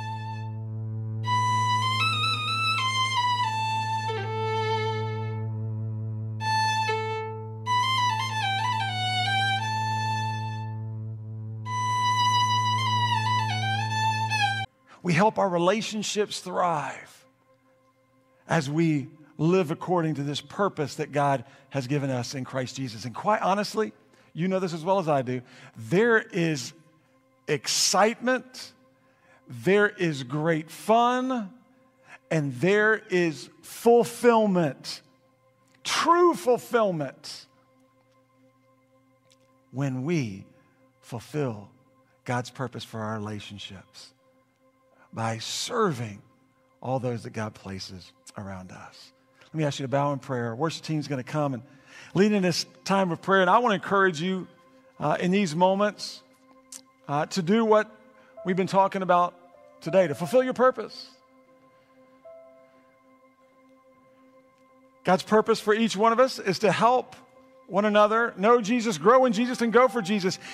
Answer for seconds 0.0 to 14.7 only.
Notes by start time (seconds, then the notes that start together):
Already playing: A2 A5
1.26 B5
1.82 C6
2.00 E6
2.13 D#6
2.23 E6
2.34 D#6
2.47 E6
2.78 C6
3.17 B5
3.22 A2
3.44 A5
4.08 A4
4.17 G4
4.23 A4
6.42 A5
6.88 A4
7.22 A2
7.67 B5
7.83 C6
7.98 B5
8.10 A5
8.19 C6
8.32 A5
8.43 G5
8.58 A5
8.64 B5
8.72 A5
8.80 G5
8.89 F#5
9.26 G5
9.62 A5
11.21 A2
11.68 B5
12.78 C6
12.86 B5
13.09 A5
13.26 B5
13.39 A5
13.51 F#5
13.62 G5
13.75 A5
13.89 A5
14.30 G5